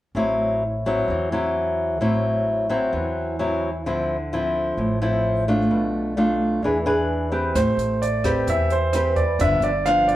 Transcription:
0.15 A1 A2 F#3 C4 E4
0.86 F#3 C4 E4
1.08 E2 E3
1.32 F#3 C4 E4
2.01 A1 A2 F#3 C4 E4
2.69 F#3 C4 E4
2.92 E2 E3
3.39 F#3 C4 E4
3.85 D2 D3 F3 C4 E4
4.33 F3 C4 E4
4.77 A1 A2
5.02 F3 C4 E4
5.48 A3 D4 F4
5.70 B1 B2
6.17 A3 D4 F4
6.63 E2 E3 D4 G#4 B4
6.86 D4 G#4 B4
7.32 C4 G4 B4
7.55 A1 A3 C5, kick, cross-stick, closed hi-hat
7.77 A1, closed hi-hat
8.02 D5, closed hi-hat
8.24 C4 G4 B4, kick, cross-stick, closed hi-hat
8.47 E2 E3 E5, kick, closed hi-hat
8.70 C5, closed hi-hat
8.93 C4 G4 B4, cross-stick, closed hi-hat
9.16 D5, kick, closed hi-hat
9.39 G1 G2 F3 B3 D4 E5, kick, closed hi-hat
9.60 G1 D5, closed hi-hat
9.86 F3 B3 D4 F5, cross-stick, closed hi-hat
10.08 D5, closed hi-hat

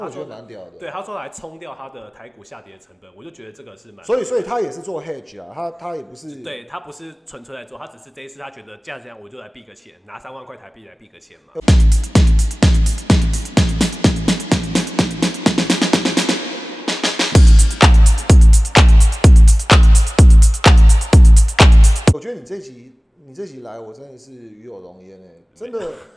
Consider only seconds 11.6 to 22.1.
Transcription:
11.68 kick, snare, closed hi-hat
11.80 closed hi-hat
11.92 open hi-hat
12.04 closed hi-hat
12.15 kick, snare, closed hi-hat
12.27 closed hi-hat
12.39 open hi-hat
12.51 closed hi-hat
12.63 kick, snare, closed hi-hat
12.74 closed hi-hat
12.86 open hi-hat
12.98 closed hi-hat
13.10 kick, snare, closed hi-hat
13.22 closed hi-hat
13.33 open hi-hat
13.45 closed hi-hat
13.57 kick, snare, closed hi-hat
13.69 closed hi-hat
13.81 snare, open hi-hat
13.93 closed hi-hat
14.04 kick, snare, closed hi-hat
14.16 closed hi-hat
14.28 snare, open hi-hat
14.40 closed hi-hat
14.52 kick, snare, closed hi-hat
14.63 closed hi-hat
14.75 snare, open hi-hat
14.87 closed hi-hat
14.99 kick, snare, closed hi-hat
15.11 closed hi-hat
15.22 snare, open hi-hat
15.34 closed hi-hat
15.46 kick, snare, closed hi-hat
15.58 snare, closed hi-hat
15.70 snare, open hi-hat
15.82 snare, closed hi-hat
15.93 kick, snare, closed hi-hat
16.05 snare, closed hi-hat
16.17 snare, open hi-hat
16.29 snare, closed hi-hat
16.88 snare
17.04 snare
17.19 snare
17.35 kick, closed hi-hat, crash, shaker
17.47 closed hi-hat, shaker
17.59 open hi-hat, shaker
17.71 closed hi-hat, shaker
17.82 kick, clap, closed hi-hat, shaker
17.94 closed hi-hat
18.06 open hi-hat, shaker
18.18 closed hi-hat, shaker
18.30 kick, closed hi-hat, shaker
18.41 closed hi-hat, shaker
18.53 open hi-hat, shaker
18.65 closed hi-hat, shaker
18.77 kick, clap, closed hi-hat, shaker
18.89 closed hi-hat
19.00 open hi-hat, shaker
19.12 closed hi-hat, shaker
19.24 kick, closed hi-hat, shaker
19.36 closed hi-hat, shaker
19.48 open hi-hat, shaker
19.59 closed hi-hat, shaker
19.71 kick, clap, closed hi-hat, shaker
19.83 closed hi-hat
19.95 open hi-hat, shaker
20.07 closed hi-hat, shaker
20.19 kick, closed hi-hat, shaker
20.30 closed hi-hat, shaker
20.42 open hi-hat, shaker
20.54 closed hi-hat, shaker
20.66 kick, clap, closed hi-hat, shaker
20.78 closed hi-hat
20.89 open hi-hat, shaker
21.01 closed hi-hat, shaker
21.13 kick, closed hi-hat, shaker
21.25 closed hi-hat, shaker
21.37 open hi-hat, shaker
21.48 closed hi-hat, shaker
21.60 kick, clap, closed hi-hat, shaker
21.72 closed hi-hat
21.84 open hi-hat, shaker
21.96 closed hi-hat, shaker
22.07 kick, closed hi-hat, shaker

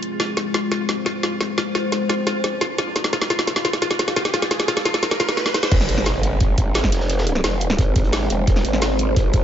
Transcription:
Already playing: G#3 C4 F4 G#4
0.03 closed hi-hat
0.20 F4 C5, snare, closed hi-hat, riser
0.37 snare, closed hi-hat
0.54 F4, snare, closed hi-hat
0.72 F4, snare, closed hi-hat
0.89 snare, closed hi-hat
1.06 F4, snare, closed hi-hat
1.23 F4, snare, closed hi-hat
1.41 snare, closed hi-hat
1.58 F4, snare, closed hi-hat
1.75 F4, snare, closed hi-hat
1.92 snare, closed hi-hat
2.09 F4, snare, closed hi-hat
2.27 F4, snare, closed hi-hat
2.44 snare, closed hi-hat
2.61 F4, snare, closed hi-hat
2.78 F4, snare, closed hi-hat
2.96 F5, snare, closed hi-hat
3.04 snare
3.13 F4, snare, closed hi-hat
3.22 snare
3.30 F4, snare, closed hi-hat
3.39 snare
3.47 snare, closed hi-hat
3.56 snare
3.65 F4, snare, closed hi-hat
3.73 snare
3.82 F4, snare, closed hi-hat
3.91 snare
3.99 snare, closed hi-hat
4.08 snare
4.16 F4, snare, closed hi-hat
4.25 snare
4.34 F4, snare, closed hi-hat
4.42 snare
4.51 snare, closed hi-hat
4.60 snare
4.68 F4, snare, closed hi-hat
4.77 snare
4.85 F4, snare, closed hi-hat
4.94 snare
5.03 snare, closed hi-hat
5.11 snare
5.20 F4, snare, closed hi-hat
5.29 snare
5.37 snare
5.46 snare
5.54 snare
5.63 snare
5.71 F1 G#3 C4 F4 C5, kick, closed hi-hat, crash, impact
5.80 snare
5.89 G#1, closed hi-hat
5.97 snare
6.06 snare, closed hi-hat
6.23 closed hi-hat
6.40 G#1, kick, closed hi-hat
6.58 kick, closed hi-hat
6.74 snare, closed hi-hat
6.83 kick, snare
6.92 F1, snare, closed hi-hat
7.00 snare
7.10 closed hi-hat
7.18 snare
7.27 closed hi-hat
7.35 snare
7.44 F1, snare, closed hi-hat
7.61 closed hi-hat
7.70 snare
7.78 G#1, kick, closed hi-hat
7.96 kick, closed hi-hat
8.04 closed hi-hat
8.12 snare, closed hi-hat
8.21 snare
8.30 F1, closed hi-hat
8.47 F1, kick, closed hi-hat
8.55 snare
8.65 G#1, closed hi-hat
8.73 snare
8.81 snare, closed hi-hat
8.99 closed hi-hat
9.16 G#1, kick, closed hi-hat
9.33 kick, closed hi-hat

